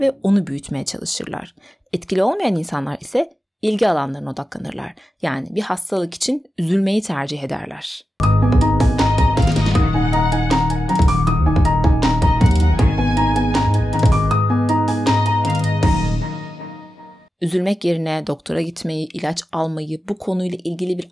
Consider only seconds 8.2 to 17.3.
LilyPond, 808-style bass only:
\new Staff \with { instrumentName = "808-style bass" } { \clef bass \time 4/4 \key ees \minor \tempo 4 = 158 aes,,8. aes,,8. aes,,4 aes,,8 aes,,8 ges,,8 | ees,,2. r16 ees,,8.~ | ees,,16 ees,16 ees,,16 ees,,8. ees,,4 ees,,8 ees,8. ges,,16 | aes,,2~ aes,,16 aes,16. aes,,16. r16 aes,,8. |
r1 | ees,,4 r2. | }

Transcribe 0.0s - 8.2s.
ve onu büyütmeye çalışırlar. Etkili olmayan insanlar ise ilgi alanlarına odaklanırlar. Yani bir hastalık için üzülmeyi tercih ederler.